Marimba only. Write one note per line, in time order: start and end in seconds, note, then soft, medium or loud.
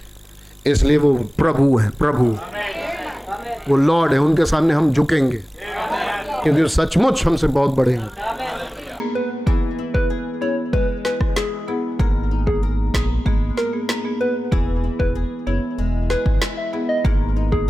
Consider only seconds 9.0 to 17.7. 9.00 9.11 A#3 medium
9.00 9.12 B3 medium
9.00 9.12 G#4 medium
9.47 9.90 B3 medium
9.47 9.91 E4 medium
9.47 9.91 G#4 medium
9.94 10.06 B3 medium
9.94 10.06 E4 medium
9.94 10.07 G#4 medium
10.41 10.54 B3 medium
10.41 10.54 E4 medium
10.41 10.54 G#4 medium
11.68 11.80 B3 medium
11.68 11.80 E4 medium
11.68 11.80 G#4 medium
11.99 12.43 A#3 medium
11.99 12.43 B3 medium
11.99 12.43 G#4 medium
12.47 12.59 A#3 medium
12.47 12.59 B3 medium
12.47 12.59 G#4 medium
12.94 13.06 A#3 medium
12.94 13.06 B3 medium
12.94 13.07 G#4 medium
13.26 13.38 A#3 medium
13.26 13.38 B3 medium
13.26 13.38 G#4 loud
13.73 13.85 A#3 medium
13.73 13.85 B3 medium
13.73 13.85 G#4 medium
14.04 14.17 A#3 medium
14.04 14.17 B3 medium
14.04 14.17 G#4 medium
14.52 14.95 B3 medium
14.52 14.96 E4 medium
14.52 14.96 G#4 loud
14.99 15.11 B3 medium
14.99 15.12 E4 medium
14.99 15.12 G#4 medium
15.47 15.59 B3 medium
15.47 15.59 E4 medium
15.47 15.59 G#4 medium
16.73 16.85 B3 medium
16.73 16.85 E4 medium
16.73 16.85 G#4 medium
17.04 17.48 A#3 medium
17.04 17.48 B3 medium
17.04 17.48 G#4 loud
17.52 17.64 A#3 medium
17.52 17.64 B3 medium
17.52 17.64 G#4 medium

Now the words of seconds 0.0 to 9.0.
इसलिए वो प्रभु है, प्रभु। वो लॉर्ड है, उनके सामने हम झुकेंगे। क्योंकि सचमुच हमसे बहुत बड़े हैं।